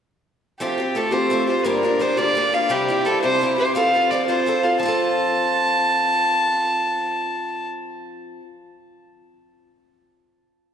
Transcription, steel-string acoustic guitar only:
0.60 0.79 F3 medium
0.60 0.79 A3 medium
0.60 0.79 C4 medium
0.60 0.78 F4 medium
0.60 0.76 G4 medium
0.78 0.95 C4 soft
0.78 0.95 F4 soft
0.78 0.95 G4 soft
0.95 1.11 A3 medium
0.95 1.11 C4 medium
0.95 1.11 F4 medium
0.95 1.10 G4 medium
1.11 1.32 F3 soft
1.11 1.29 A3 soft
1.11 1.30 C4 soft
1.11 1.31 F4 soft
1.11 1.31 G4 soft
1.30 1.48 A3 medium
1.30 1.48 C4 medium
1.30 1.48 F4 medium
1.30 1.46 G4 medium
1.47 1.65 C4 soft
1.47 1.65 F4 soft
1.47 1.65 G4 soft
1.64 1.84 G2 medium
1.64 1.84 D3 medium
1.64 1.84 F3 medium
1.64 1.83 A#3 medium
1.64 1.83 D4 medium
1.64 1.82 G4 medium
1.83 1.98 F3 soft
1.83 1.99 A#3 soft
1.83 2.00 D4 soft
1.83 2.00 G4 soft
1.99 2.17 F3 soft
1.99 2.17 A#3 medium
1.99 2.16 D4 medium
1.99 2.16 G4 medium
2.17 2.37 G2 soft
2.17 2.37 D3 soft
2.17 2.34 F3 soft
2.17 2.35 A#3 soft
2.17 2.36 D4 soft
2.17 2.36 G4 medium
2.35 2.53 F3 medium
2.35 2.53 A#3 medium
2.35 2.52 D4 medium
2.35 2.51 G4 medium
2.53 2.69 F3 soft
2.53 2.70 A#3 soft
2.53 2.70 D4 soft
2.53 2.70 G4 soft
2.69 2.88 C3 medium
2.69 2.89 G3 medium
2.69 2.89 C4 medium
2.69 2.89 E4 medium
2.69 2.87 G4 medium
2.88 3.05 C4 soft
2.88 3.06 E4 medium
2.88 3.06 G4 soft
3.05 3.22 G3 medium
3.05 3.22 C4 soft
3.05 3.22 E4 soft
3.05 3.21 G4 soft
3.23 3.42 C3 soft
3.23 3.40 G3 soft
3.23 3.41 C4 soft
3.23 3.41 E4 soft
3.23 3.41 G4 soft
3.41 3.58 G3 soft
3.41 3.58 C4 medium
3.41 3.58 E4 medium
3.41 3.57 G4 medium
3.58 3.75 C4 soft
3.58 3.76 E4 soft
3.58 3.75 G4 soft
3.75 3.94 F3 medium
3.75 3.94 C4 medium
3.75 3.94 F4 medium
3.75 3.93 A4 medium
3.94 4.11 C4 soft
3.94 4.11 F4 soft
3.94 4.11 A4 soft
4.11 4.28 F3 medium
4.11 4.28 C4 medium
4.11 4.28 F4 medium
4.11 4.27 A4 medium
4.28 4.45 F3 soft
4.28 4.46 C4 soft
4.28 4.47 F4 medium
4.28 4.47 A4 soft
4.46 4.63 F3 soft
4.46 4.64 C4 medium
4.46 4.63 F4 medium
4.46 4.62 A4 medium
4.63 4.81 C4 soft
4.63 4.81 F4 soft
4.63 4.80 A4 soft
4.79 8.40 F3 medium
4.79 8.42 C4 medium
4.85 8.43 F4 medium
4.85 8.44 A4 medium

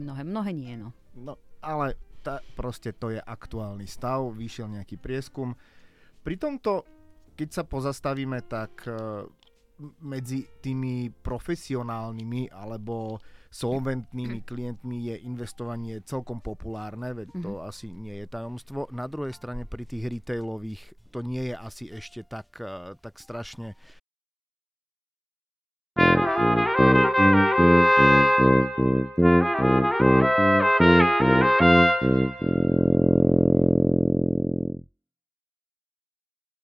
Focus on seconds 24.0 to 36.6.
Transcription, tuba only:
25.97 26.19 F1 medium
26.38 26.60 A#1 medium
26.78 27.00 C2 loud
27.19 27.40 G2 medium
27.58 27.80 F2 loud
27.98 28.20 C#2 medium
28.39 28.61 C2 medium
28.78 29.00 C2 medium
29.17 29.40 F2 loud
29.59 29.81 C2 medium
30.00 30.22 C2 medium
30.38 30.61 G2 medium
30.79 31.02 F2 loud
31.20 31.42 C2 medium
31.60 31.82 F2 medium
32.02 32.24 C2 medium
32.41 34.78 F1 loud

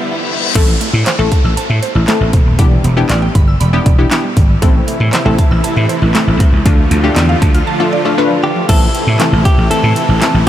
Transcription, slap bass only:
0.55 0.73 A1 loud
0.94 1.02 A2 medium
1.19 1.28 A1 medium
1.44 1.53 A1 medium
1.57 muted slap bass stroke soft
1.70 1.79 A2 medium
1.95 2.04 A1 loud
2.21 2.29 A1 medium
2.33 2.42 E1 medium
2.46 2.55 D#1 medium
2.59 2.76 E1 loud
2.84 3.02 E1 loud
3.10 3.27 A1 loud
3.35 3.53 G1 medium
3.60 3.78 E1 loud
3.86 4.04 E1 medium
4.37 4.54 G#1 medium
4.62 4.80 A1 loud
5.00 5.09 A2 medium
5.26 5.35 A1 medium
5.51 5.60 A1 medium
5.64 muted slap bass stroke soft
5.77 5.85 A2 medium
6.02 6.11 A1 medium
6.27 6.36 A1 loud
6.40 6.49 C2 loud
6.53 6.62 C#2 medium
6.66 6.83 D2 loud
6.91 7.09 D2 loud
7.16 7.34 E2 medium
7.42 7.60 D2 medium
8.69 8.87 A1 loud
9.07 9.16 A2 medium
9.33 9.41 A1 medium
9.58 9.67 A1 medium
9.71 muted slap bass stroke soft
9.83 9.92 A2 medium
10.09 10.18 A1 loud
10.34 10.43 A1 medium

